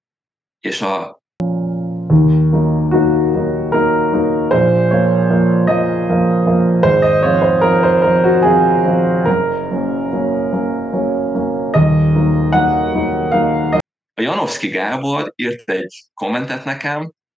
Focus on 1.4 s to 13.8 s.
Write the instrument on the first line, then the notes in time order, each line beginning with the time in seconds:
upright piano
Already playing: A#2 F3 C#4 F4 A#4
2.10 D#2 D#3
2.53 F#3 A#3 D#4
2.92 F#3 A#3 D#4 F#4
3.35 F#3 A#3 D#4
3.72 F#3 A#3 D#4 A#4
4.13 F#3 A#3 D#4
4.51 A#1 A#2 C5
4.91 F3 A#3 F4 C#5
5.30 F3 A#3 F4
5.67 F3 A#3 F4 D#5
6.09 F3 A#3 F4
6.46 F3 A#3 F4
6.83 G#1 G#2 C5
7.02 D#5
7.22 F3 C4 F4 C#5
7.42 C5
7.61 F3 C4 F4 A#4
7.83 C5
8.02 F3 C4 F4 A#4
8.24 F#4
8.42 F3 C4 F4 G#4
8.86 F3 C4 F4
9.26 F#1 F#2 A#4
9.71 F#3 A#3 C#4
10.13 F#3 A#3 C#4
10.53 F#3 A#3 C#4
10.93 F#3 A#3 C#4
11.35 F#3 A#3 C#4
11.74 D#1 D#2 D#5
12.15 F#3 A#3 D#4
12.52 F#3 A#3 D#4 F#5
12.94 F#3 A#3 D#4
13.32 F#3 A#3 D#4 F5
13.72 F#3 A#3 D#4 D#5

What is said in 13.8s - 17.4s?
a Janowski Gábor írt egy kommentet nekem,